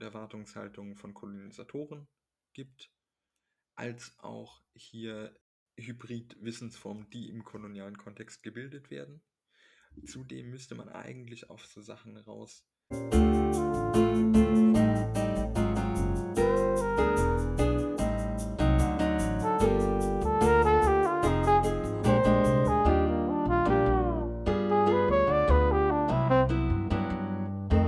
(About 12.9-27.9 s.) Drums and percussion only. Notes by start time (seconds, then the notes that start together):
12.93 shaker
13.12 shaker
13.33 shaker
13.53 shaker
13.74 shaker
13.94 shaker
14.15 shaker
14.35 shaker
14.55 shaker
14.75 shaker
14.95 shaker
15.15 shaker
15.36 shaker
15.55 shaker
15.75 shaker
15.96 shaker
16.15 shaker
16.36 shaker
16.57 shaker
16.77 shaker
16.97 shaker
17.17 shaker
17.38 shaker
17.58 shaker
17.78 shaker
17.98 shaker
18.18 shaker
18.39 shaker
18.60 shaker
18.79 shaker
19.00 shaker
19.19 shaker
19.39 shaker
19.59 shaker
19.80 shaker
20.01 shaker
20.21 shaker
20.42 shaker
20.62 shaker
20.82 shaker
21.03 shaker
21.23 shaker
21.43 shaker
21.64 shaker
21.84 shaker
22.04 shaker
22.24 shaker
22.45 shaker
22.65 shaker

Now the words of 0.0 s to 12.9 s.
Erwartungshaltungen von Kolonisatoren gibt, als auch hier Hybrid-Wissensformen, die im kolonialen Kontext gebildet werden. Zudem müsste man eigentlich auf so Sachen raus